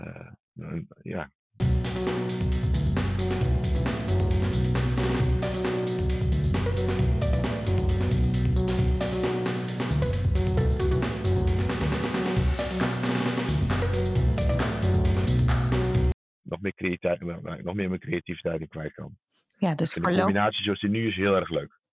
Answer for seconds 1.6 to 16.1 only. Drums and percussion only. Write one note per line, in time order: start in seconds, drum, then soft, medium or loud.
1.62 kick loud
1.62 ride medium
1.62 tambourine soft
1.85 snare soft
1.85 open hi-hat medium
1.85 tambourine medium
1.96 ride soft
1.96 tambourine soft
2.07 snare loud
2.07 ride medium
2.07 tambourine soft
2.29 ride medium
2.29 tambourine medium
2.41 kick medium
2.41 tambourine soft
2.52 ride medium
2.52 tambourine soft
2.63 kick medium
2.63 tambourine soft
2.74 ride medium
2.74 tambourine medium
2.86 tambourine soft
2.96 snare loud
2.96 ride medium
2.96 tambourine soft
3.19 ride medium
3.19 tambourine medium
3.31 snare medium
3.31 tambourine soft
3.41 kick loud
3.41 ride medium
3.41 tambourine soft
3.64 kick medium
3.64 ride medium
3.64 tambourine medium
3.75 ride soft
3.75 tambourine soft
3.86 snare loud
3.86 ride medium
3.86 tambourine soft
4.08 ride medium
4.08 tambourine medium
4.20 kick medium
4.20 tambourine soft
4.31 ride medium
4.31 tambourine soft
4.42 snare soft
4.42 tambourine soft
4.53 ride medium
4.53 tambourine medium
4.64 ride soft
4.64 tambourine soft
4.75 snare loud
4.75 ride medium
4.75 tambourine soft
4.87 tambourine soft
4.98 snare medium
4.98 ride medium
4.98 tambourine medium
5.03 snare medium
5.03 ride medium
5.09 snare medium
5.09 ride medium
5.09 tambourine soft
5.15 snare medium
5.15 ride medium
5.20 kick loud
5.20 ride medium
5.20 tambourine soft
5.42 snare soft
5.42 open hi-hat medium
5.42 tambourine medium
5.54 ride soft
5.54 tambourine soft
5.65 snare loud
5.65 ride medium
5.65 tambourine soft
5.87 ride medium
5.87 tambourine medium
5.99 kick medium
5.99 tambourine soft
6.09 ride medium
6.09 tambourine soft
6.21 kick medium
6.21 tambourine soft
6.32 ride medium
6.32 tambourine medium
6.43 tambourine soft
6.54 snare loud
6.54 ride medium
6.54 tambourine soft
6.77 ride medium
6.77 tambourine medium
6.88 snare medium
6.88 tambourine soft
6.99 kick loud
6.99 ride medium
6.99 tambourine soft
7.22 kick loud
7.22 ride medium
7.22 tambourine medium
7.33 ride soft
7.33 tambourine soft
7.44 snare loud
7.44 ride medium
7.44 tambourine soft
7.66 ride medium
7.66 tambourine medium
7.78 kick medium
7.78 tambourine soft
7.89 ride medium
7.89 tambourine soft
8.01 snare soft
8.01 tambourine soft
8.11 kick loud
8.11 ride medium
8.11 tambourine medium
8.23 tambourine soft
8.34 ride medium
8.34 tambourine soft
8.45 kick medium
8.56 tambourine medium
8.68 snare soft
8.68 open hi-hat medium
8.68 tambourine soft
8.78 kick loud
8.78 ride medium
8.78 tambourine soft
9.01 snare soft
9.01 open hi-hat medium
9.01 tambourine medium
9.12 ride soft
9.12 tambourine soft
9.23 snare loud
9.23 ride medium
9.23 tambourine soft
9.46 snare loud
9.46 ride medium
9.46 tambourine medium
9.57 tambourine soft
9.68 ride medium
9.68 tambourine soft
9.80 snare loud
9.80 ride medium
9.90 tambourine medium
10.02 ride medium
10.02 tambourine soft
10.13 ride medium
10.13 tambourine soft
10.24 kick medium
10.35 ride medium
10.35 tambourine medium
10.47 kick medium
10.47 tambourine soft
10.58 kick loud
10.58 ride medium
10.58 tambourine soft
10.69 tambourine soft
10.80 kick medium
10.80 ride medium
10.80 tambourine medium
10.92 ride soft
10.92 tambourine soft
11.02 snare loud
11.02 ride medium
11.02 tambourine soft
11.25 ride medium
11.25 tambourine medium
11.36 kick medium
11.36 tambourine soft
11.47 ride medium
11.47 tambourine soft
11.59 snare soft
11.59 tambourine soft
11.69 snare loud
11.69 ride medium
11.69 tambourine medium
11.81 snare loud
11.81 ride medium
11.81 tambourine soft
11.92 snare loud
11.92 ride medium
11.92 tambourine soft
12.04 snare loud
12.04 ride medium
12.04 tambourine soft
12.14 snare loud
12.14 ride medium
12.14 tambourine medium
12.26 snare loud
12.26 ride medium
12.36 kick loud
12.36 crash medium
12.36 ride medium
12.36 tambourine soft
12.59 snare soft
12.59 open hi-hat medium
12.59 tambourine medium
12.71 ride soft
12.71 tambourine soft
12.81 snare loud
12.81 clap loud
12.81 ride medium
12.81 tambourine soft
12.93 tambourine soft
13.03 snare medium
13.03 ride medium
13.03 tambourine medium
13.09 snare medium
13.09 ride medium
13.15 snare medium
13.15 ride medium
13.15 tambourine soft
13.20 snare medium
13.20 ride medium
13.26 snare loud
13.26 ride medium
13.26 tambourine soft
13.38 snare loud
13.38 ride medium
13.48 ride medium
13.48 tambourine medium
13.60 tambourine soft
13.71 snare loud
13.71 clap loud
13.71 ride medium
13.71 tambourine soft
13.93 ride medium
13.93 tambourine medium
14.05 tambourine soft
14.15 kick loud
14.15 ride medium
14.15 tambourine soft
14.38 kick medium
14.38 ride medium
14.38 tambourine medium
14.50 ride soft
14.50 tambourine soft
14.60 snare loud
14.60 clap loud
14.60 ride medium
14.60 tambourine soft
14.72 tambourine soft
14.82 ride medium
14.82 tambourine medium
14.94 kick loud
14.94 tambourine soft
15.05 ride medium
15.05 tambourine soft
15.17 snare soft
15.27 ride medium
15.27 tambourine medium
15.39 kick medium
15.39 tambourine soft
15.50 clap loud
15.50 ride medium
15.50 tambourine soft
15.72 snare loud
15.72 ride medium
15.72 tambourine medium
15.84 tambourine soft
15.94 kick loud
15.94 ride medium
15.94 tambourine soft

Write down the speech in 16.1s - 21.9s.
nog meer, creativiteit, nog meer mijn creativiteit in kwijt kan. Ja, dus de combinatie zoals die nu is heel erg leuk.